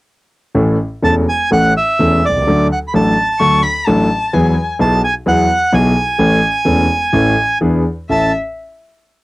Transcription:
0.54 A1 A2 E3 A3 C#4 A4
1.02 E1 E2 E3 A3 C#4 A4 A5
1.29 G#5
1.51 A1 A2 E3 A3 C#4 A4 F#5
1.77 E5
1.99 E1 E2 E3 A3 C#4 A4
2.25 B1 D5
2.36 C2
2.42 C#2
2.47 D2 D3 F#3 A3 D4 A4
2.72 F#5
2.88 B5
2.94 A1 A2 F#3 A3 D4 A4 A5
3.40 D2 D3 F#3 A3 D4 A4 C#6
3.63 B5
3.86 A1 A2 F#3 A3 D4 A4 A5
4.33 E2 E3 F#3 B3 E4 G#4 G#5
4.79 B1 B2 F#3 B3 E4 G#4 A5
5.04 G#5
5.26 E2 E3 F#3 B3 E4 G#4 F#5
5.72 B1 B2 F#3 B3 E4 G#4 G#5
6.18 A1 A2 E3 A3 C#4 A4
6.65 E1 E2 E3 A3 C#4 A4
7.13 A1 A2 E3 A3 C#4 A4
7.61 E2 E3 B3 D4 G#4
8.09 A1 C#4 E4 A4 E5 A5

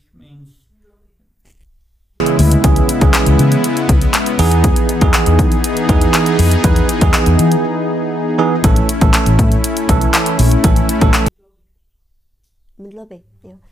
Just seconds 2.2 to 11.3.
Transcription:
Already playing: C#3 E3 G#3 B3 C#4 E4 G#4
2.26 closed hi-hat
2.39 D2, open hi-hat
2.52 closed hi-hat
2.64 C#2 E3 B3 C#4 G#4, kick, closed hi-hat
2.76 closed hi-hat
2.89 closed hi-hat
3.01 C#2 E3 B3 C#4 G#4, kick, closed hi-hat
3.14 clap, closed hi-hat
3.26 C#2, closed hi-hat
3.39 C#3, closed hi-hat
3.52 closed hi-hat
3.64 closed hi-hat
3.77 closed hi-hat
3.89 C#2, kick, closed hi-hat
4.01 closed hi-hat
4.14 clap, closed hi-hat
4.26 closed hi-hat
4.39 E2 E3 B3 D#4 G#4, open hi-hat
4.51 closed hi-hat
4.64 kick, closed hi-hat
4.76 closed hi-hat
4.89 closed hi-hat
5.01 E2 E3 B3 D#4 G#4, kick, closed hi-hat
5.14 clap, closed hi-hat
5.26 E2, closed hi-hat
5.39 E3, kick, closed hi-hat
5.52 closed hi-hat
5.64 closed hi-hat
5.77 closed hi-hat
5.89 E2 E3 B3 D#4 G#4, kick, closed hi-hat
6.01 closed hi-hat
6.14 clap, closed hi-hat
6.26 closed hi-hat
6.39 F2, open hi-hat
6.51 closed hi-hat
6.64 E2 E3 B3 D#4 B4, kick, closed hi-hat
6.76 closed hi-hat
6.89 closed hi-hat
7.01 E2 E3 B3 D#4 G#4, kick, closed hi-hat
7.14 clap, closed hi-hat
7.26 E2, closed hi-hat
7.39 E3, closed hi-hat
7.52 closed hi-hat
8.39 E3 B3 D#4 G#4
8.64 A1 E3 A3 C#4 E4 A4, kick, closed hi-hat
8.76 closed hi-hat
8.89 closed hi-hat
9.01 A1 E3 A3 C#4 A4, kick, closed hi-hat
9.14 clap, closed hi-hat
9.26 A1, closed hi-hat
9.39 A2, kick, closed hi-hat
9.52 closed hi-hat
9.64 closed hi-hat
9.77 closed hi-hat
9.89 B1 E3 A3 C#4 A4, kick, closed hi-hat
10.01 closed hi-hat
10.14 clap, closed hi-hat
10.26 closed hi-hat
10.39 A#1, open hi-hat
10.51 closed hi-hat
10.64 A1 E3 A3 C#4 A4, kick, closed hi-hat
10.76 closed hi-hat
10.89 closed hi-hat
11.01 A1 E3 A3 C#4 A4, kick, closed hi-hat
11.14 clap, closed hi-hat

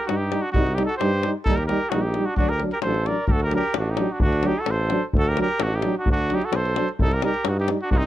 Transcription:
0.06 G2 G3 D#4 F#4, davul high
0.10 D#4
0.17 D#4 G4
0.32 G3 D#4, davul high
0.41 D4 F#4
0.52 C2 G3 D#4 F#4, davul low
0.57 D#4
0.66 davul high
0.75 G3 D#4 G4, davul high
0.80 D#4
0.85 F#4 A4, davul high
0.97 G4 C5, davul high
1.01 G2 G3 D#4
1.23 G3 D#4, davul high
1.45 D#2 G3 D#4 A4, davul low
1.55 G4 A#4, davul high
1.66 G3 G4 A#4, davul high
1.71 D#4
1.89 A#1 D#4 F#4, davul high
1.94 G3 D#4
2.01 D#4 G4
2.14 G3 D#4, davul high
2.26 D4 F#4
2.37 D2 F#3 D4 F#4, davul low
2.49 G4 A#4, davul high
2.60 F#3 D4, davul high
2.71 G4 A#4, davul high
2.82 A1 F#3 D4 A4 C5, davul high
2.94 davul high
3.06 F#3 D4 A#4 D5, davul high
3.27 D2 G4 A4 A#4, davul low
3.33 F#4
3.40 A#4, davul high
3.45 G4
3.51 F#3 D4 A#4, davul high
3.57 G4
3.63 davul high
3.74 A1 F#4, davul high
3.80 D4
3.90 D#4 G4
3.97 F#3 D4, davul high
4.12 D4 F#4
4.20 D2 F#4, davul low
4.25 D4
4.33 davul high
4.43 F#3 D4 G4, davul high
4.48 D#4
4.59 F#4 A4
4.66 A1, davul high
4.71 A4 C5
4.90 F#3 D4, davul high
5.13 D2, davul low
5.18 F#4 A4
5.25 A#4, davul high
5.29 G4
5.37 F#3 D4, davul high
5.41 G4 A#4
5.48 davul high
5.60 A1 F#4, davul high
5.64 D4
5.75 D#4 G4
5.82 F#3 D4, davul high
5.98 D4 F#4
6.06 D2, davul low
6.10 D4 F#4
6.19 davul high
6.30 F#3 D4 D#4, davul high
6.35 G4
6.42 F#4 A4, davul high
6.52 B1 A4 C5, davul high
6.65 davul high
6.76 F#3 D4, davul high
6.89 davul high
6.99 C2 D#4 A4, davul low
7.11 G4 A#4, davul high
7.22 G3 D#4 G4 A#4, davul high
7.34 davul high
7.45 G2 F#4, davul high
7.49 D#4
7.59 D#4 G4
7.68 G3 D#4, davul high
7.82 D4 F#4
7.91 C2 D#4 F#4, davul low
7.96 C4 D#4
8.03 davul high

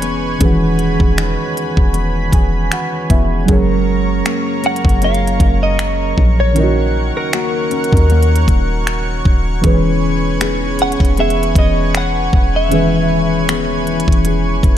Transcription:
Already playing: E1 E3 C#4 D#4 G#4 B4 C#5 D#5 G#5 C#6
0.02 B3, closed hi-hat
0.39 E1 D#3 E3 C#4 G#4 B5, kick, closed hi-hat
0.43 E3 B4 F#5
0.79 closed hi-hat
1.00 E1, kick
1.18 D#4, finger snap, closed hi-hat
1.57 closed hi-hat
1.77 E1, kick
1.94 B3, closed hi-hat
2.33 E1 G#5, kick, closed hi-hat
2.72 F#5, finger snap, closed hi-hat
3.10 E1 B3 E5, kick, closed hi-hat
3.46 F#1 F#3 C#4 G#4 A#4 C#5 A#5 C#6, kick, closed hi-hat
3.51 A#4 C#5
4.25 A#3 C#4, finger snap, closed hi-hat
4.64 C#4 F#5, closed hi-hat
4.76 closed hi-hat
4.85 F#1, kick
4.89 closed hi-hat
5.02 A#3 C#4 F4 F5, closed hi-hat
5.14 closed hi-hat
5.27 closed hi-hat
5.40 F#1, kick, closed hi-hat
5.63 D#5
5.79 finger snap, closed hi-hat
6.18 A#1, kick
6.40 C#5
6.53 D#3 C#4 E4 A#4 C#5 F#5, closed hi-hat
6.58 A#4 D#5
6.63 F#4
7.17 A#4
7.33 A#3 C#4 F#4, finger snap, closed hi-hat
7.71 C#4, closed hi-hat
7.84 closed hi-hat
7.93 D#2, kick
7.97 closed hi-hat
8.10 A#3 C#4 F#4, closed hi-hat
8.23 closed hi-hat
8.36 closed hi-hat
8.48 D#1, kick, closed hi-hat
8.87 finger snap, closed hi-hat
9.25 D#1, kick
9.61 E1 E3 C#4 G#4 B4 G#5, kick, closed hi-hat
9.66 B4 C#5
9.74 C#5
10.40 B3 D#4 G#4, finger snap, closed hi-hat
10.79 C#4 F#5, closed hi-hat
10.92 closed hi-hat
11.00 E1 D#4, kick
11.05 closed hi-hat
11.17 B3 G#4 E5, closed hi-hat
11.30 closed hi-hat
11.43 closed hi-hat
11.55 E1 D#5, kick, closed hi-hat
11.95 F#5, finger snap, closed hi-hat
12.33 E1, kick
12.56 E5
12.69 D#3 E3 C#4 G#4, closed hi-hat
12.74 E3 B4 E5
13.49 B3 G#4, finger snap, closed hi-hat
13.87 closed hi-hat
14.00 closed hi-hat
14.08 E1 D#5, kick
14.12 closed hi-hat
14.25 B3 G#4, closed hi-hat
14.63 E1, kick, closed hi-hat

